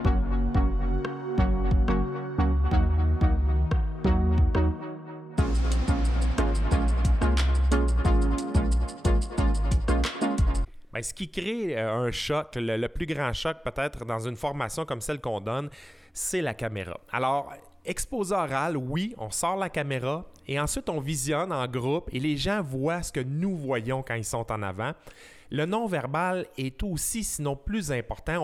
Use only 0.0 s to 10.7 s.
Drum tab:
HH |----------------|----------------|--x---x---x---x-|--x---x---x---x-|
SH |----------------|----------------|xxxxxxxxxxxxxxxx|xxxxxxxxxxxxxxxx|
CP |----------------|----------------|------------x---|------------x---|
SD |------r----r----|------r----r----|------r----r----|-----------rr---|
BD |o--o----o-o-----|o--o--o-o-o-----|o--o----o-o-----|o--o--o-o-o---o-|